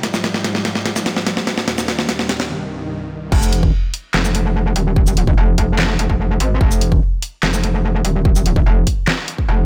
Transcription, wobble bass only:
0, 0, Header, 1, 2, 480
1, 0, Start_track
1, 0, Key_signature, -4, "minor"
1, 0, Tempo, 410959
1, 39, Time_signature, 4, 2, 24, 8
1, 11271, End_track
2, 0, Start_track
2, 0, Title_t, "Wobble bass"
2, 0, Program_c, 0, 39
2, 3878, Note_on_c, 0, 29, 97
2, 4339, Note_off_c, 0, 29, 0
2, 4838, Note_on_c, 0, 29, 97
2, 5539, Note_off_c, 0, 29, 0
2, 5559, Note_on_c, 0, 27, 95
2, 6260, Note_off_c, 0, 27, 0
2, 6278, Note_on_c, 0, 29, 100
2, 6500, Note_off_c, 0, 29, 0
2, 6518, Note_on_c, 0, 29, 94
2, 6979, Note_off_c, 0, 29, 0
2, 6998, Note_on_c, 0, 29, 98
2, 7101, Note_off_c, 0, 29, 0
2, 7120, Note_on_c, 0, 29, 100
2, 7459, Note_off_c, 0, 29, 0
2, 7478, Note_on_c, 0, 32, 95
2, 7699, Note_off_c, 0, 32, 0
2, 7718, Note_on_c, 0, 29, 98
2, 8179, Note_off_c, 0, 29, 0
2, 8678, Note_on_c, 0, 29, 98
2, 9380, Note_off_c, 0, 29, 0
2, 9397, Note_on_c, 0, 27, 94
2, 10099, Note_off_c, 0, 27, 0
2, 10118, Note_on_c, 0, 29, 97
2, 10339, Note_off_c, 0, 29, 0
2, 11079, Note_on_c, 0, 29, 97
2, 11271, Note_off_c, 0, 29, 0
2, 11271, End_track
0, 0, End_of_file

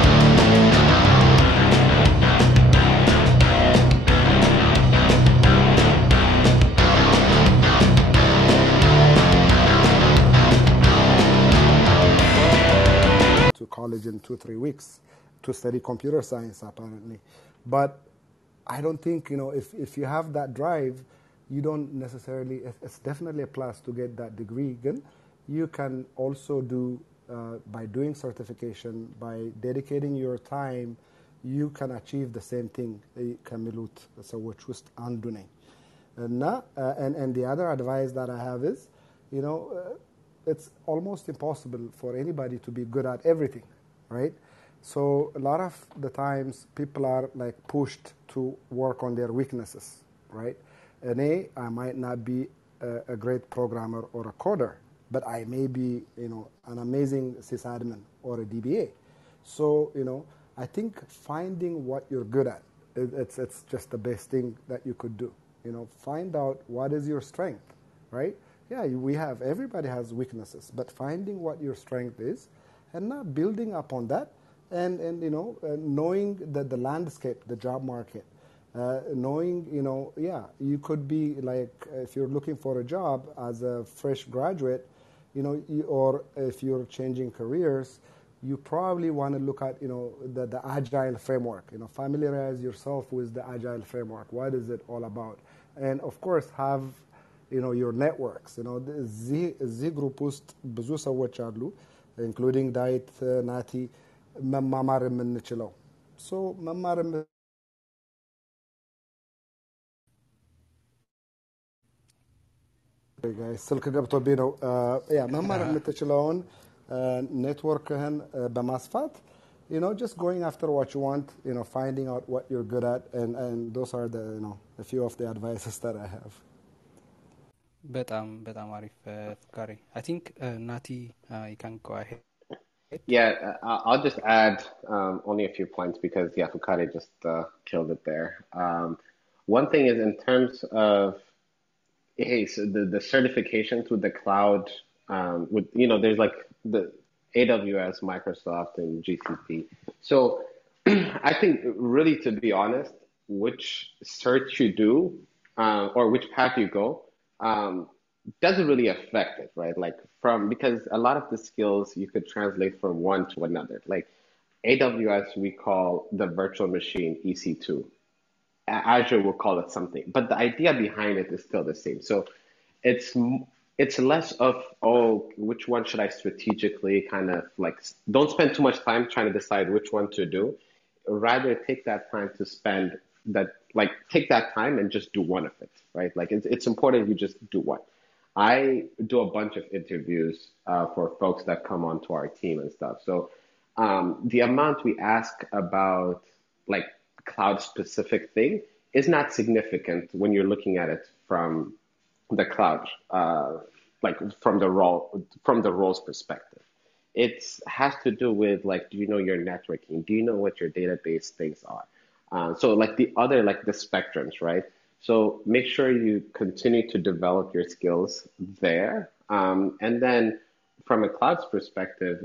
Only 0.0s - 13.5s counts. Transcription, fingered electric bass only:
0, 0, Header, 1, 2, 480
1, 0, Start_track
1, 0, Tempo, 337648
1, 58, Time_signature, 4, 2, 24, 8
1, 19199, End_track
2, 0, Start_track
2, 0, Title_t, "Fingered electric bass"
2, 0, Program_c, 0, 33
2, 54, Note_on_c, 0, 26, 91
2, 501, Note_off_c, 0, 26, 0
2, 534, Note_on_c, 0, 33, 96
2, 981, Note_off_c, 0, 33, 0
2, 1014, Note_on_c, 0, 26, 100
2, 1237, Note_off_c, 0, 26, 0
2, 1244, Note_on_c, 0, 23, 92
2, 1472, Note_off_c, 0, 23, 0
2, 1484, Note_on_c, 0, 24, 104
2, 1934, Note_off_c, 0, 24, 0
2, 1966, Note_on_c, 0, 23, 101
2, 2193, Note_off_c, 0, 23, 0
2, 2216, Note_on_c, 0, 24, 98
2, 2660, Note_off_c, 0, 24, 0
2, 2708, Note_on_c, 0, 26, 99
2, 2909, Note_off_c, 0, 26, 0
2, 2918, Note_on_c, 0, 23, 84
2, 3147, Note_off_c, 0, 23, 0
2, 3165, Note_on_c, 0, 23, 100
2, 3391, Note_off_c, 0, 23, 0
2, 3408, Note_on_c, 0, 23, 83
2, 3629, Note_off_c, 0, 23, 0
2, 3637, Note_on_c, 0, 23, 76
2, 3867, Note_off_c, 0, 23, 0
2, 3883, Note_on_c, 0, 24, 98
2, 4332, Note_off_c, 0, 24, 0
2, 4363, Note_on_c, 0, 26, 96
2, 4589, Note_off_c, 0, 26, 0
2, 4619, Note_on_c, 0, 23, 84
2, 4838, Note_off_c, 0, 23, 0
2, 4844, Note_on_c, 0, 23, 92
2, 5293, Note_off_c, 0, 23, 0
2, 5336, Note_on_c, 0, 23, 89
2, 5556, Note_off_c, 0, 23, 0
2, 5798, Note_on_c, 0, 23, 98
2, 6027, Note_off_c, 0, 23, 0
2, 6055, Note_on_c, 0, 24, 103
2, 6499, Note_off_c, 0, 24, 0
2, 6537, Note_on_c, 0, 26, 95
2, 6752, Note_off_c, 0, 26, 0
2, 6760, Note_on_c, 0, 23, 85
2, 6988, Note_off_c, 0, 23, 0
2, 7010, Note_on_c, 0, 23, 94
2, 7234, Note_off_c, 0, 23, 0
2, 7242, Note_on_c, 0, 23, 84
2, 7469, Note_off_c, 0, 23, 0
2, 7486, Note_on_c, 0, 23, 83
2, 7711, Note_off_c, 0, 23, 0
2, 7721, Note_on_c, 0, 24, 91
2, 8172, Note_off_c, 0, 24, 0
2, 8208, Note_on_c, 0, 26, 96
2, 8433, Note_off_c, 0, 26, 0
2, 8442, Note_on_c, 0, 23, 87
2, 8665, Note_off_c, 0, 23, 0
2, 8673, Note_on_c, 0, 23, 97
2, 9128, Note_off_c, 0, 23, 0
2, 9140, Note_on_c, 0, 23, 82
2, 9378, Note_off_c, 0, 23, 0
2, 9639, Note_on_c, 0, 23, 88
2, 9839, Note_off_c, 0, 23, 0
2, 9848, Note_on_c, 0, 24, 98
2, 10315, Note_off_c, 0, 24, 0
2, 10341, Note_on_c, 0, 26, 95
2, 10579, Note_off_c, 0, 26, 0
2, 10614, Note_on_c, 0, 23, 83
2, 10823, Note_off_c, 0, 23, 0
2, 10831, Note_on_c, 0, 23, 94
2, 11065, Note_off_c, 0, 23, 0
2, 11088, Note_on_c, 0, 23, 80
2, 11314, Note_off_c, 0, 23, 0
2, 11331, Note_on_c, 0, 23, 79
2, 11556, Note_off_c, 0, 23, 0
2, 11573, Note_on_c, 0, 24, 97
2, 12477, Note_off_c, 0, 24, 0
2, 12533, Note_on_c, 0, 26, 95
2, 12980, Note_off_c, 0, 26, 0
2, 13008, Note_on_c, 0, 29, 97
2, 13458, Note_off_c, 0, 29, 0
2, 13492, Note_on_c, 0, 23, 96
2, 13716, Note_off_c, 0, 23, 0
2, 13722, Note_on_c, 0, 24, 98
2, 14175, Note_off_c, 0, 24, 0
2, 14201, Note_on_c, 0, 26, 99
2, 14431, Note_off_c, 0, 26, 0
2, 14444, Note_on_c, 0, 23, 87
2, 14673, Note_off_c, 0, 23, 0
2, 14700, Note_on_c, 0, 23, 97
2, 14921, Note_off_c, 0, 23, 0
2, 14934, Note_on_c, 0, 23, 80
2, 15158, Note_off_c, 0, 23, 0
2, 15169, Note_on_c, 0, 23, 77
2, 15395, Note_off_c, 0, 23, 0
2, 15407, Note_on_c, 0, 24, 101
2, 16314, Note_off_c, 0, 24, 0
2, 16368, Note_on_c, 0, 26, 96
2, 16818, Note_off_c, 0, 26, 0
2, 16835, Note_on_c, 0, 29, 93
2, 17291, Note_off_c, 0, 29, 0
2, 17327, Note_on_c, 0, 23, 90
2, 17535, Note_off_c, 0, 23, 0
2, 17570, Note_on_c, 0, 23, 85
2, 17777, Note_off_c, 0, 23, 0
2, 17813, Note_on_c, 0, 23, 86
2, 18019, Note_off_c, 0, 23, 0
2, 18057, Note_on_c, 0, 23, 88
2, 18262, Note_off_c, 0, 23, 0
2, 18272, Note_on_c, 0, 23, 95
2, 18487, Note_off_c, 0, 23, 0
2, 18518, Note_on_c, 0, 23, 86
2, 18731, Note_off_c, 0, 23, 0
2, 18767, Note_on_c, 0, 23, 93
2, 18976, Note_off_c, 0, 23, 0
2, 19015, Note_on_c, 0, 30, 87
2, 19199, Note_off_c, 0, 30, 0
2, 19199, End_track
0, 0, End_of_file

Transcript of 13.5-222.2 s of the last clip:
to college in two three weeks to study computer science apparently but I don't think you know if, if you have that drive you don't necessarily it's definitely a plus to get that degree again you can also do by doing certification by dedicating your time you can achieve the same thing ከሚሉት ሰዎች ውስጥ አንዱ ነኝ እና and, and the other advice that I have is you know uh, it's almost impossible for anybody to be good at everything right so a lot of the times people are like pushed to work on their weaknesses right and a I might not be a, a great programmer or a coder but I may be you know an amazing sysadmin or a DBA so you know I think finding what you're good at, it's, it's just the best thing that you could do. You know, find out what is your strength, right? Yeah, we have, everybody has weaknesses, but finding what your strength is and not building upon that and, and you know, uh, knowing that the landscape, the job market, uh, knowing, you know, yeah, you could be like, if you're looking for a job as a fresh graduate, you know, or if you're changing careers, you probably want to look at you know the, the agile framework you know familiarize yourself with the agile framework what is it all about and of course have you know your networks you know እዚህ ግሩፕ ውስጥ ብዙ ሰዎች አሉ ኢንክሉዲንግ ዳዊት ናቲ መማማር የምንችለው ሶ መማር ስልክ ገብቶብኝ ነው ያ መማር የምትችለውን ኔትወርክህን በማስፋት you know just going after what you want you know finding out what you're good at and and those are the you know a few of the advices that i have በጣም በጣም አሪፍ ፍቃሪ አይ ቲንክ ናቲ you can go ahead Yeah, uh, I'll just add um, only a few points because yeah, Fukari just uh, killed it there. Um, one thing is in terms of hey, so the, the certification through the cloud um, with you know there's like the AWS, Microsoft, and GCP. So I think really to be honest, which search you do uh, or which path you go um, doesn't really affect it, right? Like from because a lot of the skills you could translate from one to another. Like AWS, we call the virtual machine EC2. Azure will call it something, but the idea behind it is still the same. So it's it's less of oh which one should i strategically kind of like don't spend too much time trying to decide which one to do. Rather take that time to spend that like take that time and just do one of it right? Like it's, it's important you just do one. I do a bunch of interviews uh, for folks that come onto our team and stuff. So um, the amount we ask about like cloud specific thing is not significant when you're looking at it from the cloud, uh, like from the role from the roles perspective. It has to do with like, do you know your networking? Do you know what your database things are? Uh, so like the other like the spectrums, right? So make sure you continue to develop your skills there, um, and then from a cloud's perspective,